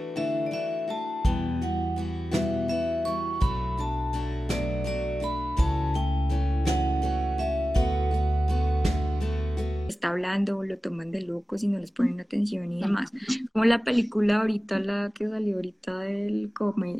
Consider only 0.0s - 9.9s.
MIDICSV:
0, 0, Header, 1, 5, 480
1, 0, Start_track
1, 0, Tempo, 723764
1, 829, Time_signature, 6, 3, 24, 8
1, 6560, End_track
2, 0, Start_track
2, 0, Title_t, "Vibraphone"
2, 0, Program_c, 0, 11
2, 0, Note_on_c, 0, 71, 63
2, 112, Note_on_c, 0, 76, 81
2, 130, Note_off_c, 0, 71, 0
2, 291, Note_off_c, 0, 76, 0
2, 308, Note_on_c, 0, 74, 53
2, 351, Note_off_c, 0, 74, 0
2, 355, Note_on_c, 0, 76, 72
2, 599, Note_off_c, 0, 76, 0
2, 600, Note_on_c, 0, 81, 80
2, 832, Note_on_c, 0, 79, 68
2, 841, Note_off_c, 0, 81, 0
2, 1077, Note_on_c, 0, 78, 65
2, 1078, Note_off_c, 0, 79, 0
2, 1296, Note_off_c, 0, 78, 0
2, 1544, Note_on_c, 0, 76, 67
2, 1778, Note_off_c, 0, 76, 0
2, 1786, Note_on_c, 0, 76, 75
2, 2025, Note_on_c, 0, 85, 89
2, 2035, Note_off_c, 0, 76, 0
2, 2266, Note_on_c, 0, 83, 86
2, 2274, Note_off_c, 0, 85, 0
2, 2514, Note_off_c, 0, 83, 0
2, 2523, Note_on_c, 0, 81, 76
2, 2739, Note_off_c, 0, 81, 0
2, 2988, Note_on_c, 0, 74, 83
2, 3224, Note_off_c, 0, 74, 0
2, 3232, Note_on_c, 0, 74, 74
2, 3474, Note_on_c, 0, 83, 85
2, 3477, Note_off_c, 0, 74, 0
2, 3712, Note_on_c, 0, 81, 88
2, 3718, Note_off_c, 0, 83, 0
2, 3933, Note_off_c, 0, 81, 0
2, 3949, Note_on_c, 0, 79, 92
2, 4428, Note_on_c, 0, 78, 92
2, 4442, Note_off_c, 0, 79, 0
2, 4903, Note_on_c, 0, 76, 86
2, 4922, Note_off_c, 0, 78, 0
2, 5141, Note_on_c, 0, 78, 72
2, 5152, Note_off_c, 0, 76, 0
2, 6076, Note_off_c, 0, 78, 0
2, 6560, End_track
3, 0, Start_track
3, 0, Title_t, "Steel-string acoustic guitar"
3, 0, Program_c, 1, 25
3, 0, Note_on_c, 1, 52, 49
3, 0, Note_on_c, 1, 57, 51
3, 0, Note_on_c, 1, 62, 58
3, 0, Note_on_c, 1, 66, 53
3, 96, Note_off_c, 1, 66, 0
3, 101, Note_off_c, 1, 62, 0
3, 103, Note_off_c, 1, 57, 0
3, 104, Note_on_c, 1, 66, 61
3, 105, Note_off_c, 1, 52, 0
3, 109, Note_on_c, 1, 62, 64
3, 111, Note_on_c, 1, 57, 60
3, 112, Note_on_c, 1, 52, 50
3, 116, Note_on_c, 1, 50, 50
3, 330, Note_off_c, 1, 52, 0
3, 336, Note_off_c, 1, 57, 0
3, 338, Note_on_c, 1, 52, 55
3, 343, Note_on_c, 1, 57, 54
3, 344, Note_off_c, 1, 62, 0
3, 347, Note_off_c, 1, 66, 0
3, 352, Note_on_c, 1, 62, 58
3, 353, Note_off_c, 1, 50, 0
3, 353, Note_on_c, 1, 66, 54
3, 572, Note_off_c, 1, 66, 0
3, 580, Note_on_c, 1, 66, 45
3, 581, Note_off_c, 1, 62, 0
3, 583, Note_off_c, 1, 52, 0
3, 586, Note_off_c, 1, 57, 0
3, 589, Note_on_c, 1, 62, 40
3, 595, Note_on_c, 1, 57, 40
3, 825, Note_off_c, 1, 66, 0
3, 827, Note_on_c, 1, 47, 69
3, 828, Note_on_c, 1, 40, 63
3, 829, Note_off_c, 1, 62, 0
3, 830, Note_off_c, 1, 57, 0
3, 832, Note_on_c, 1, 52, 71
3, 833, Note_on_c, 1, 55, 62
3, 836, Note_on_c, 1, 59, 64
3, 1068, Note_off_c, 1, 40, 0
3, 1068, Note_off_c, 1, 47, 0
3, 1070, Note_off_c, 1, 52, 0
3, 1070, Note_off_c, 1, 59, 0
3, 1071, Note_off_c, 1, 55, 0
3, 1071, Note_on_c, 1, 66, 41
3, 1078, Note_on_c, 1, 59, 43
3, 1084, Note_on_c, 1, 55, 41
3, 1087, Note_on_c, 1, 52, 37
3, 1294, Note_off_c, 1, 52, 0
3, 1302, Note_off_c, 1, 55, 0
3, 1302, Note_on_c, 1, 52, 57
3, 1304, Note_off_c, 1, 59, 0
3, 1309, Note_on_c, 1, 55, 61
3, 1310, Note_off_c, 1, 66, 0
3, 1312, Note_on_c, 1, 59, 57
3, 1320, Note_on_c, 1, 66, 68
3, 1527, Note_off_c, 1, 66, 0
3, 1531, Note_off_c, 1, 59, 0
3, 1535, Note_on_c, 1, 66, 65
3, 1536, Note_off_c, 1, 55, 0
3, 1537, Note_off_c, 1, 52, 0
3, 1539, Note_on_c, 1, 59, 62
3, 1544, Note_on_c, 1, 47, 54
3, 1544, Note_on_c, 1, 52, 55
3, 1544, Note_on_c, 1, 55, 62
3, 1548, Note_on_c, 1, 40, 54
3, 1771, Note_off_c, 1, 52, 0
3, 1779, Note_on_c, 1, 52, 49
3, 1780, Note_off_c, 1, 55, 0
3, 1782, Note_off_c, 1, 66, 0
3, 1784, Note_off_c, 1, 59, 0
3, 1786, Note_off_c, 1, 47, 0
3, 1788, Note_off_c, 1, 40, 0
3, 1788, Note_on_c, 1, 55, 61
3, 1794, Note_on_c, 1, 59, 58
3, 1798, Note_on_c, 1, 66, 65
3, 2014, Note_off_c, 1, 66, 0
3, 2016, Note_off_c, 1, 59, 0
3, 2022, Note_on_c, 1, 66, 46
3, 2024, Note_off_c, 1, 52, 0
3, 2024, Note_on_c, 1, 59, 47
3, 2026, Note_off_c, 1, 55, 0
3, 2034, Note_on_c, 1, 55, 40
3, 2036, Note_on_c, 1, 52, 37
3, 2258, Note_off_c, 1, 52, 0
3, 2258, Note_on_c, 1, 47, 59
3, 2261, Note_off_c, 1, 55, 0
3, 2261, Note_off_c, 1, 66, 0
3, 2261, Note_on_c, 1, 54, 56
3, 2262, Note_off_c, 1, 59, 0
3, 2264, Note_on_c, 1, 57, 72
3, 2264, Note_on_c, 1, 62, 75
3, 2269, Note_on_c, 1, 66, 66
3, 2495, Note_off_c, 1, 66, 0
3, 2503, Note_off_c, 1, 47, 0
3, 2503, Note_on_c, 1, 66, 42
3, 2505, Note_off_c, 1, 54, 0
3, 2506, Note_off_c, 1, 57, 0
3, 2506, Note_off_c, 1, 62, 0
3, 2514, Note_on_c, 1, 62, 40
3, 2519, Note_on_c, 1, 57, 33
3, 2735, Note_off_c, 1, 57, 0
3, 2739, Note_on_c, 1, 54, 54
3, 2740, Note_off_c, 1, 62, 0
3, 2743, Note_on_c, 1, 57, 62
3, 2745, Note_off_c, 1, 66, 0
3, 2748, Note_on_c, 1, 62, 57
3, 2753, Note_on_c, 1, 66, 68
3, 2970, Note_off_c, 1, 66, 0
3, 2972, Note_off_c, 1, 62, 0
3, 2977, Note_off_c, 1, 57, 0
3, 2978, Note_on_c, 1, 66, 71
3, 2979, Note_off_c, 1, 54, 0
3, 2980, Note_on_c, 1, 62, 59
3, 2985, Note_on_c, 1, 57, 64
3, 2987, Note_on_c, 1, 54, 56
3, 2990, Note_on_c, 1, 47, 62
3, 3204, Note_off_c, 1, 54, 0
3, 3210, Note_off_c, 1, 57, 0
3, 3211, Note_on_c, 1, 54, 54
3, 3215, Note_off_c, 1, 62, 0
3, 3218, Note_on_c, 1, 57, 57
3, 3220, Note_off_c, 1, 66, 0
3, 3223, Note_on_c, 1, 62, 64
3, 3228, Note_on_c, 1, 66, 61
3, 3229, Note_off_c, 1, 47, 0
3, 3441, Note_off_c, 1, 66, 0
3, 3448, Note_off_c, 1, 62, 0
3, 3449, Note_on_c, 1, 66, 50
3, 3456, Note_off_c, 1, 57, 0
3, 3456, Note_on_c, 1, 62, 46
3, 3460, Note_off_c, 1, 54, 0
3, 3464, Note_on_c, 1, 57, 39
3, 3691, Note_on_c, 1, 49, 62
3, 3694, Note_off_c, 1, 57, 0
3, 3696, Note_on_c, 1, 52, 76
3, 3698, Note_off_c, 1, 66, 0
3, 3700, Note_off_c, 1, 62, 0
3, 3702, Note_on_c, 1, 57, 71
3, 3703, Note_on_c, 1, 61, 74
3, 3708, Note_on_c, 1, 66, 73
3, 3932, Note_off_c, 1, 61, 0
3, 3938, Note_off_c, 1, 57, 0
3, 3939, Note_off_c, 1, 49, 0
3, 3940, Note_on_c, 1, 61, 48
3, 3942, Note_off_c, 1, 52, 0
3, 3946, Note_on_c, 1, 57, 39
3, 3947, Note_off_c, 1, 66, 0
3, 4171, Note_off_c, 1, 57, 0
3, 4175, Note_on_c, 1, 52, 55
3, 4179, Note_off_c, 1, 61, 0
3, 4179, Note_on_c, 1, 57, 59
3, 4187, Note_on_c, 1, 61, 67
3, 4412, Note_off_c, 1, 52, 0
3, 4412, Note_off_c, 1, 61, 0
3, 4413, Note_off_c, 1, 57, 0
3, 4413, Note_on_c, 1, 66, 69
3, 4419, Note_on_c, 1, 61, 63
3, 4420, Note_on_c, 1, 52, 55
3, 4421, Note_on_c, 1, 57, 59
3, 4427, Note_on_c, 1, 49, 55
3, 4647, Note_off_c, 1, 52, 0
3, 4653, Note_off_c, 1, 57, 0
3, 4655, Note_on_c, 1, 52, 58
3, 4658, Note_off_c, 1, 61, 0
3, 4660, Note_off_c, 1, 66, 0
3, 4661, Note_on_c, 1, 57, 62
3, 4666, Note_on_c, 1, 61, 66
3, 4667, Note_off_c, 1, 49, 0
3, 4673, Note_on_c, 1, 66, 60
3, 4887, Note_off_c, 1, 66, 0
3, 4895, Note_on_c, 1, 66, 54
3, 4897, Note_off_c, 1, 61, 0
3, 4901, Note_off_c, 1, 52, 0
3, 4904, Note_off_c, 1, 57, 0
3, 4905, Note_on_c, 1, 61, 46
3, 4913, Note_on_c, 1, 57, 38
3, 5134, Note_off_c, 1, 57, 0
3, 5136, Note_on_c, 1, 50, 74
3, 5141, Note_off_c, 1, 66, 0
3, 5142, Note_on_c, 1, 57, 77
3, 5145, Note_off_c, 1, 61, 0
3, 5147, Note_on_c, 1, 59, 82
3, 5149, Note_on_c, 1, 66, 87
3, 5370, Note_off_c, 1, 66, 0
3, 5378, Note_on_c, 1, 66, 47
3, 5380, Note_off_c, 1, 59, 0
3, 5381, Note_off_c, 1, 50, 0
3, 5384, Note_off_c, 1, 57, 0
3, 5388, Note_on_c, 1, 59, 45
3, 5397, Note_on_c, 1, 57, 39
3, 5622, Note_off_c, 1, 66, 0
3, 5623, Note_on_c, 1, 50, 58
3, 5624, Note_off_c, 1, 57, 0
3, 5627, Note_off_c, 1, 59, 0
3, 5632, Note_on_c, 1, 57, 61
3, 5637, Note_on_c, 1, 59, 65
3, 5640, Note_on_c, 1, 66, 67
3, 5860, Note_off_c, 1, 66, 0
3, 5863, Note_off_c, 1, 59, 0
3, 5865, Note_off_c, 1, 50, 0
3, 5868, Note_on_c, 1, 66, 78
3, 5869, Note_off_c, 1, 57, 0
3, 5871, Note_on_c, 1, 59, 67
3, 5878, Note_on_c, 1, 57, 72
3, 5881, Note_on_c, 1, 50, 68
3, 6097, Note_off_c, 1, 50, 0
3, 6103, Note_off_c, 1, 57, 0
3, 6105, Note_on_c, 1, 50, 66
3, 6106, Note_off_c, 1, 59, 0
3, 6107, Note_off_c, 1, 66, 0
3, 6111, Note_on_c, 1, 57, 64
3, 6114, Note_on_c, 1, 59, 64
3, 6119, Note_on_c, 1, 66, 68
3, 6339, Note_off_c, 1, 66, 0
3, 6345, Note_off_c, 1, 50, 0
3, 6346, Note_off_c, 1, 59, 0
3, 6347, Note_on_c, 1, 66, 57
3, 6348, Note_off_c, 1, 57, 0
3, 6354, Note_on_c, 1, 59, 54
3, 6360, Note_on_c, 1, 57, 43
3, 6560, Note_off_c, 1, 57, 0
3, 6560, Note_off_c, 1, 59, 0
3, 6560, Note_off_c, 1, 66, 0
3, 6560, End_track
4, 0, Start_track
4, 0, Title_t, "Upright bass"
4, 0, Program_c, 2, 32
4, 828, Note_on_c, 2, 40, 67
4, 2242, Note_off_c, 2, 40, 0
4, 2268, Note_on_c, 2, 35, 68
4, 3681, Note_off_c, 2, 35, 0
4, 3703, Note_on_c, 2, 37, 74
4, 5118, Note_off_c, 2, 37, 0
4, 5144, Note_on_c, 2, 38, 80
4, 6557, Note_off_c, 2, 38, 0
4, 6560, End_track
5, 0, Start_track
5, 0, Title_t, "Drums"
5, 827, Note_on_c, 9, 36, 71
5, 828, Note_on_c, 9, 42, 55
5, 893, Note_off_c, 9, 36, 0
5, 894, Note_off_c, 9, 42, 0
5, 1071, Note_on_c, 9, 42, 43
5, 1138, Note_off_c, 9, 42, 0
5, 1309, Note_on_c, 9, 42, 41
5, 1376, Note_off_c, 9, 42, 0
5, 1551, Note_on_c, 9, 38, 94
5, 1551, Note_on_c, 9, 42, 65
5, 1617, Note_off_c, 9, 38, 0
5, 1617, Note_off_c, 9, 42, 0
5, 1792, Note_on_c, 9, 42, 41
5, 1858, Note_off_c, 9, 42, 0
5, 2035, Note_on_c, 9, 42, 47
5, 2102, Note_off_c, 9, 42, 0
5, 2267, Note_on_c, 9, 36, 83
5, 2269, Note_on_c, 9, 42, 61
5, 2333, Note_off_c, 9, 36, 0
5, 2335, Note_off_c, 9, 42, 0
5, 2507, Note_on_c, 9, 42, 45
5, 2573, Note_off_c, 9, 42, 0
5, 2743, Note_on_c, 9, 42, 51
5, 2809, Note_off_c, 9, 42, 0
5, 2983, Note_on_c, 9, 38, 94
5, 2983, Note_on_c, 9, 42, 70
5, 3049, Note_off_c, 9, 38, 0
5, 3049, Note_off_c, 9, 42, 0
5, 3225, Note_on_c, 9, 42, 49
5, 3291, Note_off_c, 9, 42, 0
5, 3462, Note_on_c, 9, 42, 47
5, 3528, Note_off_c, 9, 42, 0
5, 3704, Note_on_c, 9, 36, 77
5, 3707, Note_on_c, 9, 42, 59
5, 3770, Note_off_c, 9, 36, 0
5, 3773, Note_off_c, 9, 42, 0
5, 3945, Note_on_c, 9, 42, 48
5, 4011, Note_off_c, 9, 42, 0
5, 4188, Note_on_c, 9, 42, 48
5, 4254, Note_off_c, 9, 42, 0
5, 4423, Note_on_c, 9, 38, 91
5, 4423, Note_on_c, 9, 42, 71
5, 4489, Note_off_c, 9, 38, 0
5, 4489, Note_off_c, 9, 42, 0
5, 4663, Note_on_c, 9, 42, 49
5, 4729, Note_off_c, 9, 42, 0
5, 4908, Note_on_c, 9, 42, 48
5, 4974, Note_off_c, 9, 42, 0
5, 5145, Note_on_c, 9, 36, 88
5, 5146, Note_on_c, 9, 42, 64
5, 5211, Note_off_c, 9, 36, 0
5, 5212, Note_off_c, 9, 42, 0
5, 5396, Note_on_c, 9, 42, 47
5, 5462, Note_off_c, 9, 42, 0
5, 5630, Note_on_c, 9, 42, 45
5, 5697, Note_off_c, 9, 42, 0
5, 5866, Note_on_c, 9, 36, 65
5, 5867, Note_on_c, 9, 38, 100
5, 5867, Note_on_c, 9, 42, 67
5, 5932, Note_off_c, 9, 36, 0
5, 5933, Note_off_c, 9, 38, 0
5, 5933, Note_off_c, 9, 42, 0
5, 6110, Note_on_c, 9, 42, 47
5, 6176, Note_off_c, 9, 42, 0
5, 6351, Note_on_c, 9, 42, 52
5, 6418, Note_off_c, 9, 42, 0
5, 6560, End_track
0, 0, End_of_file